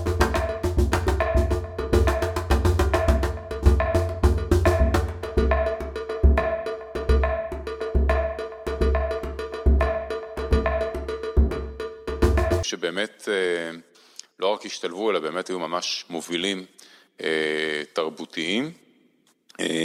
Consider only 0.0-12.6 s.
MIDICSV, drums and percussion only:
0, 0, Header, 1, 4, 480
1, 0, Start_track
1, 0, Tempo, 286123
1, 352, Time_signature, 12, 3, 24, 8
1, 21186, End_track
2, 0, Start_track
2, 0, Title_t, "Bombo"
2, 328, Note_on_c, 9, 43, 97
2, 496, Note_off_c, 9, 43, 0
2, 574, Note_on_c, 9, 37, 66
2, 742, Note_off_c, 9, 37, 0
2, 1295, Note_on_c, 9, 43, 92
2, 1463, Note_off_c, 9, 43, 0
2, 2019, Note_on_c, 9, 37, 75
2, 2187, Note_off_c, 9, 37, 0
2, 2258, Note_on_c, 9, 43, 88
2, 2425, Note_off_c, 9, 43, 0
2, 2753, Note_on_c, 9, 37, 31
2, 2921, Note_off_c, 9, 37, 0
2, 3230, Note_on_c, 9, 43, 95
2, 3397, Note_off_c, 9, 43, 0
2, 3476, Note_on_c, 9, 37, 68
2, 3644, Note_off_c, 9, 37, 0
2, 4198, Note_on_c, 9, 43, 100
2, 4366, Note_off_c, 9, 43, 0
2, 4924, Note_on_c, 9, 37, 77
2, 5092, Note_off_c, 9, 37, 0
2, 5164, Note_on_c, 9, 43, 98
2, 5332, Note_off_c, 9, 43, 0
2, 5656, Note_on_c, 9, 37, 30
2, 5824, Note_off_c, 9, 37, 0
2, 6131, Note_on_c, 9, 43, 95
2, 6299, Note_off_c, 9, 43, 0
2, 6377, Note_on_c, 9, 37, 74
2, 6544, Note_off_c, 9, 37, 0
2, 6627, Note_on_c, 9, 37, 30
2, 6795, Note_off_c, 9, 37, 0
2, 7095, Note_on_c, 9, 43, 94
2, 7262, Note_off_c, 9, 43, 0
2, 7808, Note_on_c, 9, 37, 86
2, 7976, Note_off_c, 9, 37, 0
2, 8046, Note_on_c, 9, 37, 32
2, 8046, Note_on_c, 9, 43, 103
2, 8214, Note_off_c, 9, 37, 0
2, 8214, Note_off_c, 9, 43, 0
2, 8769, Note_on_c, 9, 37, 29
2, 8937, Note_off_c, 9, 37, 0
2, 9007, Note_on_c, 9, 43, 102
2, 9175, Note_off_c, 9, 43, 0
2, 9249, Note_on_c, 9, 37, 83
2, 9417, Note_off_c, 9, 37, 0
2, 10221, Note_on_c, 9, 37, 31
2, 10388, Note_off_c, 9, 37, 0
2, 10461, Note_on_c, 9, 43, 102
2, 10628, Note_off_c, 9, 43, 0
2, 10698, Note_on_c, 9, 37, 83
2, 10865, Note_off_c, 9, 37, 0
2, 10938, Note_on_c, 9, 37, 32
2, 11106, Note_off_c, 9, 37, 0
2, 11424, Note_on_c, 9, 37, 31
2, 11592, Note_off_c, 9, 37, 0
2, 11664, Note_on_c, 9, 37, 29
2, 11831, Note_off_c, 9, 37, 0
2, 11891, Note_on_c, 9, 43, 92
2, 12059, Note_off_c, 9, 43, 0
2, 12137, Note_on_c, 9, 37, 73
2, 12305, Note_off_c, 9, 37, 0
2, 13093, Note_on_c, 9, 37, 30
2, 13261, Note_off_c, 9, 37, 0
2, 13331, Note_on_c, 9, 43, 90
2, 13499, Note_off_c, 9, 43, 0
2, 13579, Note_on_c, 9, 37, 76
2, 13747, Note_off_c, 9, 37, 0
2, 13819, Note_on_c, 9, 37, 27
2, 13987, Note_off_c, 9, 37, 0
2, 14293, Note_on_c, 9, 37, 31
2, 14461, Note_off_c, 9, 37, 0
2, 14537, Note_on_c, 9, 37, 27
2, 14705, Note_off_c, 9, 37, 0
2, 14771, Note_on_c, 9, 43, 79
2, 14939, Note_off_c, 9, 43, 0
2, 15012, Note_on_c, 9, 37, 67
2, 15179, Note_off_c, 9, 37, 0
2, 15978, Note_on_c, 9, 37, 30
2, 16146, Note_off_c, 9, 37, 0
2, 16205, Note_on_c, 9, 43, 100
2, 16373, Note_off_c, 9, 43, 0
2, 16455, Note_on_c, 9, 37, 75
2, 16623, Note_off_c, 9, 37, 0
2, 16687, Note_on_c, 9, 37, 32
2, 16855, Note_off_c, 9, 37, 0
2, 17159, Note_on_c, 9, 37, 31
2, 17327, Note_off_c, 9, 37, 0
2, 17391, Note_on_c, 9, 37, 30
2, 17559, Note_off_c, 9, 37, 0
2, 17642, Note_on_c, 9, 43, 99
2, 17809, Note_off_c, 9, 43, 0
2, 17882, Note_on_c, 9, 37, 72
2, 18049, Note_off_c, 9, 37, 0
2, 19076, Note_on_c, 9, 43, 96
2, 19244, Note_off_c, 9, 43, 0
2, 20507, Note_on_c, 9, 43, 101
2, 20674, Note_off_c, 9, 43, 0
2, 20761, Note_on_c, 9, 37, 73
2, 20929, Note_off_c, 9, 37, 0
2, 21186, End_track
3, 0, Start_track
3, 0, Title_t, "Djembe"
3, 97, Note_on_c, 9, 62, 52
3, 97, Note_on_c, 9, 63, 57
3, 113, Note_off_c, 9, 63, 0
3, 113, Note_on_c, 9, 63, 80
3, 265, Note_off_c, 9, 62, 0
3, 280, Note_off_c, 9, 63, 0
3, 339, Note_on_c, 9, 64, 65
3, 353, Note_on_c, 9, 62, 111
3, 507, Note_off_c, 9, 64, 0
3, 521, Note_off_c, 9, 62, 0
3, 594, Note_on_c, 9, 62, 87
3, 762, Note_off_c, 9, 62, 0
3, 833, Note_on_c, 9, 62, 21
3, 1001, Note_off_c, 9, 62, 0
3, 1064, Note_on_c, 9, 62, 60
3, 1074, Note_on_c, 9, 63, 83
3, 1232, Note_off_c, 9, 62, 0
3, 1241, Note_off_c, 9, 63, 0
3, 1315, Note_on_c, 9, 63, 79
3, 1483, Note_off_c, 9, 63, 0
3, 1553, Note_on_c, 9, 62, 23
3, 1553, Note_on_c, 9, 63, 55
3, 1564, Note_off_c, 9, 62, 0
3, 1564, Note_on_c, 9, 62, 105
3, 1721, Note_off_c, 9, 63, 0
3, 1732, Note_off_c, 9, 62, 0
3, 1789, Note_on_c, 9, 64, 78
3, 1811, Note_on_c, 9, 62, 82
3, 1957, Note_off_c, 9, 64, 0
3, 1979, Note_off_c, 9, 62, 0
3, 2027, Note_on_c, 9, 62, 60
3, 2195, Note_off_c, 9, 62, 0
3, 2280, Note_on_c, 9, 62, 23
3, 2293, Note_on_c, 9, 63, 77
3, 2447, Note_off_c, 9, 62, 0
3, 2461, Note_off_c, 9, 63, 0
3, 2537, Note_on_c, 9, 63, 78
3, 2705, Note_off_c, 9, 63, 0
3, 3002, Note_on_c, 9, 62, 54
3, 3002, Note_on_c, 9, 63, 62
3, 3170, Note_off_c, 9, 62, 0
3, 3170, Note_off_c, 9, 63, 0
3, 3236, Note_on_c, 9, 64, 75
3, 3245, Note_on_c, 9, 63, 113
3, 3404, Note_off_c, 9, 64, 0
3, 3413, Note_off_c, 9, 63, 0
3, 3489, Note_on_c, 9, 62, 87
3, 3657, Note_off_c, 9, 62, 0
3, 3724, Note_on_c, 9, 62, 24
3, 3728, Note_off_c, 9, 62, 0
3, 3728, Note_on_c, 9, 62, 78
3, 3896, Note_off_c, 9, 62, 0
3, 3962, Note_on_c, 9, 62, 61
3, 3965, Note_off_c, 9, 62, 0
3, 3965, Note_on_c, 9, 62, 74
3, 4133, Note_off_c, 9, 62, 0
3, 4211, Note_on_c, 9, 62, 84
3, 4379, Note_off_c, 9, 62, 0
3, 4443, Note_on_c, 9, 63, 113
3, 4447, Note_off_c, 9, 63, 0
3, 4447, Note_on_c, 9, 62, 21
3, 4447, Note_on_c, 9, 63, 58
3, 4614, Note_off_c, 9, 62, 0
3, 4614, Note_off_c, 9, 63, 0
3, 4684, Note_on_c, 9, 62, 83
3, 4692, Note_on_c, 9, 64, 75
3, 4851, Note_off_c, 9, 62, 0
3, 4860, Note_off_c, 9, 64, 0
3, 4929, Note_on_c, 9, 62, 53
3, 4933, Note_off_c, 9, 62, 0
3, 4933, Note_on_c, 9, 62, 80
3, 5101, Note_off_c, 9, 62, 0
3, 5166, Note_on_c, 9, 62, 20
3, 5173, Note_off_c, 9, 62, 0
3, 5173, Note_on_c, 9, 62, 74
3, 5341, Note_off_c, 9, 62, 0
3, 5419, Note_on_c, 9, 62, 76
3, 5587, Note_off_c, 9, 62, 0
3, 5886, Note_on_c, 9, 62, 48
3, 5886, Note_on_c, 9, 63, 47
3, 6054, Note_off_c, 9, 62, 0
3, 6054, Note_off_c, 9, 63, 0
3, 6132, Note_on_c, 9, 62, 18
3, 6132, Note_on_c, 9, 64, 64
3, 6137, Note_on_c, 9, 63, 98
3, 6300, Note_off_c, 9, 62, 0
3, 6300, Note_off_c, 9, 64, 0
3, 6304, Note_off_c, 9, 63, 0
3, 6619, Note_on_c, 9, 63, 97
3, 6787, Note_off_c, 9, 63, 0
3, 6862, Note_on_c, 9, 62, 55
3, 7029, Note_off_c, 9, 62, 0
3, 7105, Note_on_c, 9, 63, 94
3, 7272, Note_off_c, 9, 63, 0
3, 7333, Note_on_c, 9, 63, 57
3, 7501, Note_off_c, 9, 63, 0
3, 7574, Note_on_c, 9, 63, 112
3, 7574, Note_on_c, 9, 64, 64
3, 7741, Note_off_c, 9, 63, 0
3, 7741, Note_off_c, 9, 64, 0
3, 7812, Note_on_c, 9, 62, 55
3, 7823, Note_on_c, 9, 63, 104
3, 7980, Note_off_c, 9, 62, 0
3, 7991, Note_off_c, 9, 63, 0
3, 8290, Note_on_c, 9, 62, 99
3, 8298, Note_on_c, 9, 64, 45
3, 8458, Note_off_c, 9, 62, 0
3, 8466, Note_off_c, 9, 64, 0
3, 8528, Note_on_c, 9, 62, 50
3, 8696, Note_off_c, 9, 62, 0
3, 8782, Note_on_c, 9, 62, 58
3, 8950, Note_off_c, 9, 62, 0
3, 9015, Note_on_c, 9, 64, 82
3, 9183, Note_off_c, 9, 64, 0
3, 9738, Note_on_c, 9, 62, 60
3, 9738, Note_on_c, 9, 63, 59
3, 9906, Note_off_c, 9, 62, 0
3, 9906, Note_off_c, 9, 63, 0
3, 10223, Note_on_c, 9, 62, 24
3, 10390, Note_off_c, 9, 62, 0
3, 10458, Note_on_c, 9, 64, 72
3, 10626, Note_off_c, 9, 64, 0
3, 10692, Note_on_c, 9, 62, 51
3, 10692, Note_on_c, 9, 63, 54
3, 10860, Note_off_c, 9, 62, 0
3, 10860, Note_off_c, 9, 63, 0
3, 11661, Note_on_c, 9, 62, 48
3, 11661, Note_on_c, 9, 63, 50
3, 11829, Note_off_c, 9, 62, 0
3, 11829, Note_off_c, 9, 63, 0
3, 11895, Note_on_c, 9, 64, 62
3, 12063, Note_off_c, 9, 64, 0
3, 12612, Note_on_c, 9, 62, 52
3, 12612, Note_on_c, 9, 63, 55
3, 12780, Note_off_c, 9, 62, 0
3, 12780, Note_off_c, 9, 63, 0
3, 13094, Note_on_c, 9, 62, 21
3, 13262, Note_off_c, 9, 62, 0
3, 13338, Note_on_c, 9, 64, 70
3, 13505, Note_off_c, 9, 64, 0
3, 13582, Note_on_c, 9, 62, 58
3, 13582, Note_on_c, 9, 63, 55
3, 13750, Note_off_c, 9, 62, 0
3, 13750, Note_off_c, 9, 63, 0
3, 14538, Note_on_c, 9, 62, 57
3, 14538, Note_on_c, 9, 63, 55
3, 14706, Note_off_c, 9, 62, 0
3, 14706, Note_off_c, 9, 63, 0
3, 14780, Note_on_c, 9, 64, 76
3, 14947, Note_off_c, 9, 64, 0
3, 15490, Note_on_c, 9, 62, 58
3, 15490, Note_on_c, 9, 63, 59
3, 15658, Note_off_c, 9, 62, 0
3, 15658, Note_off_c, 9, 63, 0
3, 15971, Note_on_c, 9, 62, 23
3, 16139, Note_off_c, 9, 62, 0
3, 16208, Note_on_c, 9, 64, 70
3, 16376, Note_off_c, 9, 64, 0
3, 16447, Note_on_c, 9, 62, 54
3, 16447, Note_on_c, 9, 63, 59
3, 16615, Note_off_c, 9, 62, 0
3, 16615, Note_off_c, 9, 63, 0
3, 17402, Note_on_c, 9, 62, 56
3, 17402, Note_on_c, 9, 63, 54
3, 17570, Note_off_c, 9, 62, 0
3, 17570, Note_off_c, 9, 63, 0
3, 17631, Note_on_c, 9, 62, 23
3, 17631, Note_on_c, 9, 64, 70
3, 17799, Note_off_c, 9, 62, 0
3, 17799, Note_off_c, 9, 64, 0
3, 18362, Note_on_c, 9, 62, 60
3, 18362, Note_on_c, 9, 63, 62
3, 18530, Note_off_c, 9, 62, 0
3, 18530, Note_off_c, 9, 63, 0
3, 18610, Note_on_c, 9, 62, 25
3, 18778, Note_off_c, 9, 62, 0
3, 19069, Note_on_c, 9, 64, 74
3, 19237, Note_off_c, 9, 64, 0
3, 19312, Note_on_c, 9, 62, 62
3, 19312, Note_on_c, 9, 63, 60
3, 19479, Note_off_c, 9, 62, 0
3, 19479, Note_off_c, 9, 63, 0
3, 20268, Note_on_c, 9, 62, 55
3, 20268, Note_on_c, 9, 63, 56
3, 20436, Note_off_c, 9, 62, 0
3, 20436, Note_off_c, 9, 63, 0
3, 20516, Note_on_c, 9, 63, 107
3, 20516, Note_on_c, 9, 64, 69
3, 20684, Note_off_c, 9, 63, 0
3, 20684, Note_off_c, 9, 64, 0
3, 20757, Note_on_c, 9, 63, 87
3, 20925, Note_off_c, 9, 63, 0
3, 20994, Note_on_c, 9, 63, 81
3, 21162, Note_off_c, 9, 63, 0
3, 21186, End_track
4, 0, Start_track
4, 0, Title_t, "Drums"
4, 113, Note_on_c, 9, 56, 48
4, 281, Note_off_c, 9, 56, 0
4, 343, Note_on_c, 9, 56, 53
4, 511, Note_off_c, 9, 56, 0
4, 822, Note_on_c, 9, 56, 44
4, 989, Note_off_c, 9, 56, 0
4, 1542, Note_on_c, 9, 56, 48
4, 1710, Note_off_c, 9, 56, 0
4, 2042, Note_on_c, 9, 56, 44
4, 2210, Note_off_c, 9, 56, 0
4, 2526, Note_on_c, 9, 56, 53
4, 2694, Note_off_c, 9, 56, 0
4, 2995, Note_on_c, 9, 56, 52
4, 3163, Note_off_c, 9, 56, 0
4, 3240, Note_on_c, 9, 56, 73
4, 3408, Note_off_c, 9, 56, 0
4, 3724, Note_on_c, 9, 56, 50
4, 3892, Note_off_c, 9, 56, 0
4, 4195, Note_on_c, 9, 56, 55
4, 4363, Note_off_c, 9, 56, 0
4, 4446, Note_on_c, 9, 56, 47
4, 4614, Note_off_c, 9, 56, 0
4, 4928, Note_on_c, 9, 56, 44
4, 5096, Note_off_c, 9, 56, 0
4, 5415, Note_on_c, 9, 56, 43
4, 5583, Note_off_c, 9, 56, 0
4, 5888, Note_on_c, 9, 56, 46
4, 6056, Note_off_c, 9, 56, 0
4, 6146, Note_on_c, 9, 56, 52
4, 6314, Note_off_c, 9, 56, 0
4, 6619, Note_on_c, 9, 56, 45
4, 6787, Note_off_c, 9, 56, 0
4, 7104, Note_on_c, 9, 56, 48
4, 7271, Note_off_c, 9, 56, 0
4, 7347, Note_on_c, 9, 56, 45
4, 7515, Note_off_c, 9, 56, 0
4, 7834, Note_on_c, 9, 56, 49
4, 8001, Note_off_c, 9, 56, 0
4, 8301, Note_on_c, 9, 56, 50
4, 8469, Note_off_c, 9, 56, 0
4, 8778, Note_on_c, 9, 56, 50
4, 8946, Note_off_c, 9, 56, 0
4, 9025, Note_on_c, 9, 56, 67
4, 9193, Note_off_c, 9, 56, 0
4, 9500, Note_on_c, 9, 56, 53
4, 9668, Note_off_c, 9, 56, 0
4, 9993, Note_on_c, 9, 56, 59
4, 10161, Note_off_c, 9, 56, 0
4, 10227, Note_on_c, 9, 56, 55
4, 10395, Note_off_c, 9, 56, 0
4, 10700, Note_on_c, 9, 56, 49
4, 10867, Note_off_c, 9, 56, 0
4, 11176, Note_on_c, 9, 56, 59
4, 11344, Note_off_c, 9, 56, 0
4, 11672, Note_on_c, 9, 56, 54
4, 11839, Note_off_c, 9, 56, 0
4, 11897, Note_on_c, 9, 56, 74
4, 12065, Note_off_c, 9, 56, 0
4, 12866, Note_on_c, 9, 56, 55
4, 13033, Note_off_c, 9, 56, 0
4, 13108, Note_on_c, 9, 56, 57
4, 13275, Note_off_c, 9, 56, 0
4, 13595, Note_on_c, 9, 56, 54
4, 13763, Note_off_c, 9, 56, 0
4, 14069, Note_on_c, 9, 56, 54
4, 14237, Note_off_c, 9, 56, 0
4, 14553, Note_on_c, 9, 56, 56
4, 14720, Note_off_c, 9, 56, 0
4, 14791, Note_on_c, 9, 56, 59
4, 14958, Note_off_c, 9, 56, 0
4, 15281, Note_on_c, 9, 56, 52
4, 15449, Note_off_c, 9, 56, 0
4, 15752, Note_on_c, 9, 56, 58
4, 15920, Note_off_c, 9, 56, 0
4, 15999, Note_on_c, 9, 56, 50
4, 16167, Note_off_c, 9, 56, 0
4, 16481, Note_on_c, 9, 56, 49
4, 16649, Note_off_c, 9, 56, 0
4, 16950, Note_on_c, 9, 56, 58
4, 17118, Note_off_c, 9, 56, 0
4, 17428, Note_on_c, 9, 56, 54
4, 17596, Note_off_c, 9, 56, 0
4, 17658, Note_on_c, 9, 56, 67
4, 17826, Note_off_c, 9, 56, 0
4, 18132, Note_on_c, 9, 56, 51
4, 18299, Note_off_c, 9, 56, 0
4, 18596, Note_on_c, 9, 56, 61
4, 18764, Note_off_c, 9, 56, 0
4, 18845, Note_on_c, 9, 56, 53
4, 19013, Note_off_c, 9, 56, 0
4, 19328, Note_on_c, 9, 56, 47
4, 19496, Note_off_c, 9, 56, 0
4, 19792, Note_on_c, 9, 56, 53
4, 19960, Note_off_c, 9, 56, 0
4, 20257, Note_on_c, 9, 56, 54
4, 20425, Note_off_c, 9, 56, 0
4, 20502, Note_on_c, 9, 56, 70
4, 20670, Note_off_c, 9, 56, 0
4, 20981, Note_on_c, 9, 56, 58
4, 21148, Note_off_c, 9, 56, 0
4, 21186, End_track
0, 0, End_of_file